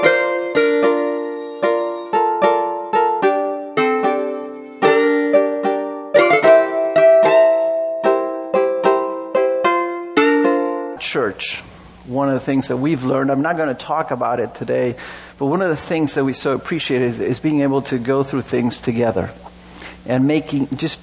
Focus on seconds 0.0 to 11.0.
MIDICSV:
0, 0, Header, 1, 3, 480
1, 0, Start_track
1, 0, Key_signature, -2, "major"
1, 0, Tempo, 800107
1, 20, Time_signature, 4, 2, 24, 8
1, 6578, End_track
2, 0, Start_track
2, 0, Title_t, "Resonator guitar played with a steel bar"
2, 0, Program_c, 0, 25
2, 23, Note_on_c, 0, 65, 64
2, 34, Note_on_c, 0, 72, 86
2, 307, Note_off_c, 0, 65, 0
2, 327, Note_off_c, 0, 72, 0
2, 329, Note_on_c, 0, 62, 64
2, 338, Note_on_c, 0, 70, 73
2, 1264, Note_off_c, 0, 62, 0
2, 1269, Note_off_c, 0, 70, 0
2, 2262, Note_on_c, 0, 69, 77
2, 2266, Note_on_c, 0, 60, 62
2, 2886, Note_off_c, 0, 60, 0
2, 2907, Note_off_c, 0, 69, 0
2, 2907, Note_on_c, 0, 69, 83
2, 2922, Note_on_c, 0, 62, 62
2, 2979, Note_off_c, 0, 69, 0
2, 2979, Note_on_c, 0, 70, 83
2, 3674, Note_off_c, 0, 62, 0
2, 3693, Note_on_c, 0, 74, 81
2, 3710, Note_on_c, 0, 65, 71
2, 3714, Note_off_c, 0, 70, 0
2, 3771, Note_off_c, 0, 74, 0
2, 3780, Note_off_c, 0, 65, 0
2, 3781, Note_on_c, 0, 77, 84
2, 3797, Note_on_c, 0, 69, 68
2, 3811, Note_off_c, 0, 77, 0
2, 3827, Note_off_c, 0, 69, 0
2, 3863, Note_on_c, 0, 76, 81
2, 3883, Note_on_c, 0, 67, 75
2, 4157, Note_off_c, 0, 67, 0
2, 4167, Note_off_c, 0, 76, 0
2, 4174, Note_on_c, 0, 76, 93
2, 4185, Note_on_c, 0, 67, 69
2, 4338, Note_off_c, 0, 67, 0
2, 4349, Note_off_c, 0, 76, 0
2, 4351, Note_on_c, 0, 82, 101
2, 4367, Note_on_c, 0, 76, 76
2, 4802, Note_off_c, 0, 82, 0
2, 4809, Note_off_c, 0, 76, 0
2, 6099, Note_on_c, 0, 62, 77
2, 6101, Note_on_c, 0, 70, 100
2, 6549, Note_off_c, 0, 62, 0
2, 6549, Note_off_c, 0, 70, 0
2, 6578, End_track
3, 0, Start_track
3, 0, Title_t, "Ukulele"
3, 0, Program_c, 1, 24
3, 16, Note_on_c, 1, 74, 68
3, 18, Note_on_c, 1, 65, 78
3, 19, Note_on_c, 1, 70, 76
3, 492, Note_off_c, 1, 65, 0
3, 495, Note_off_c, 1, 74, 0
3, 495, Note_on_c, 1, 74, 58
3, 500, Note_off_c, 1, 70, 0
3, 500, Note_on_c, 1, 65, 59
3, 502, Note_on_c, 1, 70, 59
3, 972, Note_off_c, 1, 65, 0
3, 975, Note_off_c, 1, 74, 0
3, 975, Note_on_c, 1, 74, 66
3, 979, Note_off_c, 1, 70, 0
3, 979, Note_on_c, 1, 65, 70
3, 982, Note_on_c, 1, 70, 66
3, 1276, Note_off_c, 1, 74, 0
3, 1278, Note_off_c, 1, 70, 0
3, 1278, Note_on_c, 1, 69, 53
3, 1283, Note_off_c, 1, 65, 0
3, 1285, Note_on_c, 1, 70, 46
3, 1290, Note_on_c, 1, 65, 44
3, 1450, Note_on_c, 1, 74, 66
3, 1452, Note_off_c, 1, 65, 0
3, 1453, Note_off_c, 1, 70, 0
3, 1456, Note_off_c, 1, 69, 0
3, 1459, Note_on_c, 1, 65, 65
3, 1460, Note_on_c, 1, 70, 66
3, 1463, Note_on_c, 1, 69, 77
3, 1751, Note_off_c, 1, 69, 0
3, 1758, Note_on_c, 1, 69, 60
3, 1762, Note_off_c, 1, 70, 0
3, 1762, Note_off_c, 1, 74, 0
3, 1766, Note_off_c, 1, 65, 0
3, 1770, Note_on_c, 1, 70, 54
3, 1774, Note_on_c, 1, 65, 53
3, 1931, Note_off_c, 1, 65, 0
3, 1934, Note_on_c, 1, 62, 84
3, 1935, Note_off_c, 1, 69, 0
3, 1935, Note_off_c, 1, 70, 0
3, 1938, Note_on_c, 1, 67, 75
3, 1938, Note_on_c, 1, 74, 84
3, 2411, Note_off_c, 1, 62, 0
3, 2419, Note_off_c, 1, 74, 0
3, 2419, Note_on_c, 1, 62, 61
3, 2425, Note_off_c, 1, 67, 0
3, 2425, Note_on_c, 1, 67, 61
3, 2429, Note_on_c, 1, 74, 62
3, 2888, Note_off_c, 1, 62, 0
3, 2891, Note_on_c, 1, 70, 57
3, 2893, Note_off_c, 1, 67, 0
3, 2894, Note_off_c, 1, 74, 0
3, 2895, Note_on_c, 1, 62, 67
3, 2895, Note_on_c, 1, 67, 66
3, 2901, Note_on_c, 1, 74, 61
3, 3192, Note_off_c, 1, 74, 0
3, 3199, Note_on_c, 1, 74, 48
3, 3201, Note_off_c, 1, 67, 0
3, 3202, Note_off_c, 1, 70, 0
3, 3204, Note_off_c, 1, 62, 0
3, 3208, Note_on_c, 1, 67, 45
3, 3214, Note_on_c, 1, 62, 40
3, 3377, Note_off_c, 1, 67, 0
3, 3377, Note_off_c, 1, 74, 0
3, 3378, Note_off_c, 1, 62, 0
3, 3379, Note_on_c, 1, 70, 57
3, 3385, Note_on_c, 1, 62, 60
3, 3388, Note_on_c, 1, 67, 67
3, 3392, Note_on_c, 1, 74, 55
3, 3678, Note_off_c, 1, 74, 0
3, 3685, Note_off_c, 1, 67, 0
3, 3685, Note_on_c, 1, 74, 53
3, 3686, Note_off_c, 1, 70, 0
3, 3689, Note_off_c, 1, 62, 0
3, 3692, Note_on_c, 1, 67, 45
3, 3699, Note_on_c, 1, 62, 45
3, 3855, Note_off_c, 1, 67, 0
3, 3855, Note_on_c, 1, 70, 68
3, 3857, Note_off_c, 1, 62, 0
3, 3859, Note_on_c, 1, 64, 77
3, 3860, Note_off_c, 1, 74, 0
3, 3862, Note_on_c, 1, 67, 71
3, 3866, Note_on_c, 1, 72, 75
3, 4329, Note_off_c, 1, 70, 0
3, 4332, Note_off_c, 1, 64, 0
3, 4336, Note_on_c, 1, 70, 58
3, 4338, Note_off_c, 1, 67, 0
3, 4339, Note_on_c, 1, 64, 59
3, 4344, Note_off_c, 1, 72, 0
3, 4345, Note_on_c, 1, 67, 68
3, 4347, Note_on_c, 1, 72, 66
3, 4814, Note_off_c, 1, 70, 0
3, 4818, Note_off_c, 1, 64, 0
3, 4821, Note_on_c, 1, 70, 59
3, 4823, Note_off_c, 1, 67, 0
3, 4825, Note_on_c, 1, 64, 68
3, 4830, Note_off_c, 1, 72, 0
3, 4830, Note_on_c, 1, 67, 63
3, 4832, Note_on_c, 1, 72, 60
3, 5114, Note_off_c, 1, 72, 0
3, 5121, Note_off_c, 1, 67, 0
3, 5122, Note_on_c, 1, 72, 61
3, 5126, Note_off_c, 1, 70, 0
3, 5127, Note_off_c, 1, 64, 0
3, 5128, Note_on_c, 1, 67, 54
3, 5134, Note_on_c, 1, 64, 50
3, 5297, Note_off_c, 1, 64, 0
3, 5298, Note_off_c, 1, 67, 0
3, 5298, Note_off_c, 1, 72, 0
3, 5301, Note_on_c, 1, 70, 75
3, 5305, Note_on_c, 1, 64, 65
3, 5311, Note_on_c, 1, 67, 75
3, 5311, Note_on_c, 1, 72, 81
3, 5600, Note_off_c, 1, 72, 0
3, 5607, Note_off_c, 1, 70, 0
3, 5607, Note_on_c, 1, 72, 71
3, 5609, Note_off_c, 1, 64, 0
3, 5609, Note_off_c, 1, 67, 0
3, 5616, Note_on_c, 1, 67, 60
3, 5617, Note_on_c, 1, 64, 56
3, 5779, Note_off_c, 1, 72, 0
3, 5784, Note_off_c, 1, 67, 0
3, 5785, Note_on_c, 1, 65, 88
3, 5786, Note_off_c, 1, 64, 0
3, 5786, Note_on_c, 1, 72, 86
3, 6260, Note_off_c, 1, 72, 0
3, 6265, Note_off_c, 1, 65, 0
3, 6265, Note_on_c, 1, 65, 60
3, 6267, Note_on_c, 1, 72, 65
3, 6578, Note_off_c, 1, 65, 0
3, 6578, Note_off_c, 1, 72, 0
3, 6578, End_track
0, 0, End_of_file